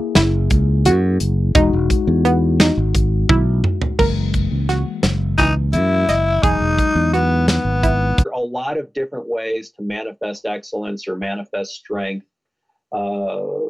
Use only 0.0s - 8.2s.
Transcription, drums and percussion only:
0, 0, Header, 1, 2, 480
1, 0, Start_track
1, 0, Tempo, 697674
1, 1071, Time_signature, 7, 3, 24, 8
1, 5675, End_track
2, 0, Start_track
2, 0, Title_t, "Drums"
2, 105, Note_on_c, 9, 38, 99
2, 105, Note_on_c, 9, 42, 76
2, 174, Note_off_c, 9, 38, 0
2, 174, Note_off_c, 9, 42, 0
2, 346, Note_on_c, 9, 42, 57
2, 349, Note_on_c, 9, 36, 69
2, 415, Note_off_c, 9, 42, 0
2, 417, Note_off_c, 9, 36, 0
2, 588, Note_on_c, 9, 42, 82
2, 657, Note_off_c, 9, 42, 0
2, 827, Note_on_c, 9, 42, 65
2, 896, Note_off_c, 9, 42, 0
2, 1066, Note_on_c, 9, 42, 82
2, 1068, Note_on_c, 9, 36, 104
2, 1135, Note_off_c, 9, 42, 0
2, 1137, Note_off_c, 9, 36, 0
2, 1308, Note_on_c, 9, 36, 64
2, 1309, Note_on_c, 9, 42, 57
2, 1377, Note_off_c, 9, 36, 0
2, 1378, Note_off_c, 9, 42, 0
2, 1549, Note_on_c, 9, 42, 54
2, 1618, Note_off_c, 9, 42, 0
2, 1788, Note_on_c, 9, 38, 95
2, 1788, Note_on_c, 9, 42, 84
2, 1857, Note_off_c, 9, 38, 0
2, 1857, Note_off_c, 9, 42, 0
2, 2027, Note_on_c, 9, 36, 64
2, 2028, Note_on_c, 9, 42, 63
2, 2096, Note_off_c, 9, 36, 0
2, 2097, Note_off_c, 9, 42, 0
2, 2266, Note_on_c, 9, 36, 103
2, 2266, Note_on_c, 9, 48, 61
2, 2335, Note_off_c, 9, 36, 0
2, 2335, Note_off_c, 9, 48, 0
2, 2503, Note_on_c, 9, 45, 86
2, 2572, Note_off_c, 9, 45, 0
2, 2625, Note_on_c, 9, 43, 79
2, 2694, Note_off_c, 9, 43, 0
2, 2745, Note_on_c, 9, 49, 82
2, 2746, Note_on_c, 9, 36, 89
2, 2814, Note_off_c, 9, 49, 0
2, 2815, Note_off_c, 9, 36, 0
2, 2984, Note_on_c, 9, 42, 49
2, 2986, Note_on_c, 9, 36, 57
2, 3052, Note_off_c, 9, 42, 0
2, 3054, Note_off_c, 9, 36, 0
2, 3226, Note_on_c, 9, 38, 27
2, 3226, Note_on_c, 9, 42, 45
2, 3295, Note_off_c, 9, 38, 0
2, 3295, Note_off_c, 9, 42, 0
2, 3460, Note_on_c, 9, 38, 84
2, 3460, Note_on_c, 9, 42, 65
2, 3529, Note_off_c, 9, 38, 0
2, 3529, Note_off_c, 9, 42, 0
2, 3704, Note_on_c, 9, 38, 29
2, 3704, Note_on_c, 9, 42, 50
2, 3705, Note_on_c, 9, 36, 57
2, 3773, Note_off_c, 9, 38, 0
2, 3773, Note_off_c, 9, 42, 0
2, 3774, Note_off_c, 9, 36, 0
2, 3943, Note_on_c, 9, 42, 70
2, 4011, Note_off_c, 9, 42, 0
2, 4187, Note_on_c, 9, 38, 29
2, 4187, Note_on_c, 9, 42, 53
2, 4255, Note_off_c, 9, 38, 0
2, 4255, Note_off_c, 9, 42, 0
2, 4427, Note_on_c, 9, 36, 94
2, 4427, Note_on_c, 9, 42, 70
2, 4496, Note_off_c, 9, 36, 0
2, 4496, Note_off_c, 9, 42, 0
2, 4668, Note_on_c, 9, 36, 64
2, 4671, Note_on_c, 9, 42, 49
2, 4737, Note_off_c, 9, 36, 0
2, 4740, Note_off_c, 9, 42, 0
2, 4912, Note_on_c, 9, 42, 48
2, 4981, Note_off_c, 9, 42, 0
2, 5147, Note_on_c, 9, 38, 84
2, 5147, Note_on_c, 9, 42, 74
2, 5216, Note_off_c, 9, 38, 0
2, 5216, Note_off_c, 9, 42, 0
2, 5389, Note_on_c, 9, 36, 56
2, 5390, Note_on_c, 9, 42, 53
2, 5458, Note_off_c, 9, 36, 0
2, 5459, Note_off_c, 9, 42, 0
2, 5629, Note_on_c, 9, 36, 92
2, 5631, Note_on_c, 9, 42, 75
2, 5675, Note_off_c, 9, 36, 0
2, 5675, Note_off_c, 9, 42, 0
2, 5675, End_track
0, 0, End_of_file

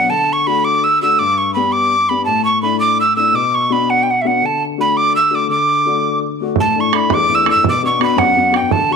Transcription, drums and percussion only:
0, 0, Header, 1, 2, 480
1, 0, Start_track
1, 0, Key_signature, 2, "major"
1, 0, Tempo, 358637
1, 147, Time_signature, 6, 3, 24, 8
1, 11983, End_track
2, 0, Start_track
2, 0, Title_t, "Bodhran"
2, 8777, Note_on_c, 9, 64, 78
2, 8911, Note_off_c, 9, 64, 0
2, 9274, Note_on_c, 9, 64, 59
2, 9408, Note_off_c, 9, 64, 0
2, 9503, Note_on_c, 9, 64, 80
2, 9637, Note_off_c, 9, 64, 0
2, 9758, Note_on_c, 9, 64, 24
2, 9891, Note_off_c, 9, 64, 0
2, 9989, Note_on_c, 9, 64, 55
2, 10112, Note_off_c, 9, 64, 0
2, 10112, Note_on_c, 9, 64, 27
2, 10232, Note_off_c, 9, 64, 0
2, 10232, Note_on_c, 9, 64, 84
2, 10365, Note_off_c, 9, 64, 0
2, 10721, Note_on_c, 9, 64, 53
2, 10855, Note_off_c, 9, 64, 0
2, 10952, Note_on_c, 9, 64, 82
2, 11086, Note_off_c, 9, 64, 0
2, 11210, Note_on_c, 9, 64, 22
2, 11344, Note_off_c, 9, 64, 0
2, 11429, Note_on_c, 9, 64, 46
2, 11544, Note_off_c, 9, 64, 0
2, 11544, Note_on_c, 9, 64, 23
2, 11662, Note_off_c, 9, 64, 0
2, 11662, Note_on_c, 9, 64, 77
2, 11796, Note_off_c, 9, 64, 0
2, 11983, End_track
0, 0, End_of_file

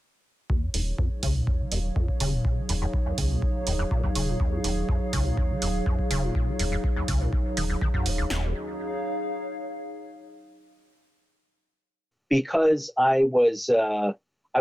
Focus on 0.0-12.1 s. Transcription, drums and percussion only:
0, 0, Header, 1, 2, 480
1, 0, Start_track
1, 0, Key_signature, -6, "minor"
1, 0, Tempo, 487805
1, 490, Time_signature, 4, 2, 24, 8
1, 11914, End_track
2, 0, Start_track
2, 0, Title_t, "Drums"
2, 489, Note_on_c, 9, 36, 111
2, 587, Note_off_c, 9, 36, 0
2, 728, Note_on_c, 9, 46, 102
2, 826, Note_off_c, 9, 46, 0
2, 969, Note_on_c, 9, 36, 111
2, 1067, Note_off_c, 9, 36, 0
2, 1208, Note_on_c, 9, 46, 94
2, 1209, Note_on_c, 9, 36, 83
2, 1306, Note_off_c, 9, 46, 0
2, 1307, Note_off_c, 9, 36, 0
2, 1449, Note_on_c, 9, 36, 108
2, 1547, Note_off_c, 9, 36, 0
2, 1688, Note_on_c, 9, 46, 97
2, 1787, Note_off_c, 9, 46, 0
2, 1929, Note_on_c, 9, 36, 106
2, 2027, Note_off_c, 9, 36, 0
2, 2051, Note_on_c, 9, 36, 58
2, 2150, Note_off_c, 9, 36, 0
2, 2168, Note_on_c, 9, 46, 94
2, 2266, Note_off_c, 9, 46, 0
2, 2409, Note_on_c, 9, 36, 115
2, 2507, Note_off_c, 9, 36, 0
2, 2648, Note_on_c, 9, 46, 98
2, 2747, Note_off_c, 9, 46, 0
2, 2889, Note_on_c, 9, 36, 111
2, 2987, Note_off_c, 9, 36, 0
2, 3128, Note_on_c, 9, 46, 103
2, 3129, Note_on_c, 9, 36, 84
2, 3226, Note_off_c, 9, 46, 0
2, 3227, Note_off_c, 9, 36, 0
2, 3369, Note_on_c, 9, 36, 111
2, 3467, Note_off_c, 9, 36, 0
2, 3608, Note_on_c, 9, 46, 103
2, 3707, Note_off_c, 9, 46, 0
2, 3849, Note_on_c, 9, 36, 116
2, 3947, Note_off_c, 9, 36, 0
2, 3972, Note_on_c, 9, 36, 63
2, 4070, Note_off_c, 9, 36, 0
2, 4088, Note_on_c, 9, 46, 99
2, 4186, Note_off_c, 9, 46, 0
2, 4329, Note_on_c, 9, 36, 116
2, 4427, Note_off_c, 9, 36, 0
2, 4568, Note_on_c, 9, 46, 100
2, 4667, Note_off_c, 9, 46, 0
2, 4809, Note_on_c, 9, 36, 120
2, 4907, Note_off_c, 9, 36, 0
2, 5048, Note_on_c, 9, 46, 103
2, 5049, Note_on_c, 9, 36, 84
2, 5147, Note_off_c, 9, 36, 0
2, 5147, Note_off_c, 9, 46, 0
2, 5289, Note_on_c, 9, 36, 120
2, 5387, Note_off_c, 9, 36, 0
2, 5529, Note_on_c, 9, 46, 112
2, 5628, Note_off_c, 9, 46, 0
2, 5769, Note_on_c, 9, 36, 121
2, 5867, Note_off_c, 9, 36, 0
2, 5892, Note_on_c, 9, 36, 61
2, 5990, Note_off_c, 9, 36, 0
2, 6009, Note_on_c, 9, 46, 106
2, 6107, Note_off_c, 9, 46, 0
2, 6249, Note_on_c, 9, 36, 122
2, 6347, Note_off_c, 9, 36, 0
2, 6489, Note_on_c, 9, 46, 106
2, 6587, Note_off_c, 9, 46, 0
2, 6729, Note_on_c, 9, 36, 113
2, 6827, Note_off_c, 9, 36, 0
2, 6968, Note_on_c, 9, 46, 98
2, 6969, Note_on_c, 9, 36, 89
2, 7067, Note_off_c, 9, 46, 0
2, 7068, Note_off_c, 9, 36, 0
2, 7209, Note_on_c, 9, 36, 122
2, 7308, Note_off_c, 9, 36, 0
2, 7449, Note_on_c, 9, 46, 107
2, 7548, Note_off_c, 9, 46, 0
2, 7689, Note_on_c, 9, 36, 121
2, 7788, Note_off_c, 9, 36, 0
2, 7812, Note_on_c, 9, 36, 61
2, 7910, Note_off_c, 9, 36, 0
2, 7929, Note_on_c, 9, 46, 104
2, 8028, Note_off_c, 9, 46, 0
2, 8169, Note_on_c, 9, 38, 102
2, 8267, Note_off_c, 9, 38, 0
2, 11914, End_track
0, 0, End_of_file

